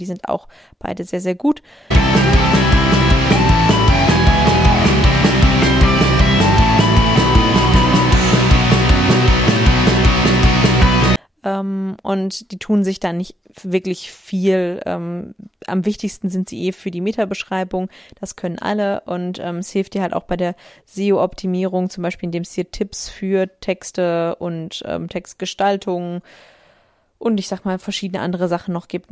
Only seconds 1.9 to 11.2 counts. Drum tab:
CC |x-x-x-x-|x-x-x-x-|x-x-x-x-|x-x-x---|
SD |-o-o-o-o|-o-o-o-o|-o-o-o-o|-o-o-ooo|
BD |o-o-o-o-|o-o-o-o-|o-o-o-o-|o-o-o-o-|

CC |x-x-x-x-|x-x-x-x-|
SD |-o-o-o-o|-o-o-o-o|
BD |o-o-o-o-|o-o-o-o-|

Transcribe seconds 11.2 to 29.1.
Ähm, und die tun sich da nicht wirklich viel. Ähm, am wichtigsten sind sie eh für die Meta-Beschreibung. Das können alle und ähm, es hilft dir halt auch bei der SEO-Optimierung, zum Beispiel indem es dir Tipps für Texte und ähm, Textgestaltung und ich sag mal verschiedene andere Sachen noch gibt.